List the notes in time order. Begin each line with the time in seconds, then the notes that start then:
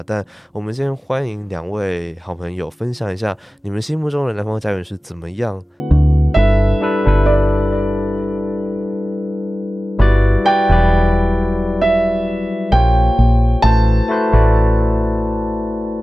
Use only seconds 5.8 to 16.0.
Already playing: F#5
5.91 D2
6.34 G1 G3 D4 E4 A4 E5
6.39 B4
6.81 G3 D4 E4 A4 B4
7.05 G1 G3 D4 E4 A4 B4
7.26 D5
9.99 G1 G3 E4 F#4 B4 D5
10.45 G3 E4 F#4 B4 D5 G5
10.69 E1 F#3 G3 E4 B4 D5
11.81 E5
12.72 A#1 A#3 F4 G4 C5 C#5 G5
13.18 A#1
13.62 A1 A3 E4 F#4 B4 C5 A5
14.09 A3 E4 F#4 B4 C5
14.32 A1 A3 E4 F#4 B4 D5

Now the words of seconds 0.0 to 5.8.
但我们先欢迎两位好朋友分享一下你们心目中的南方家园是怎么样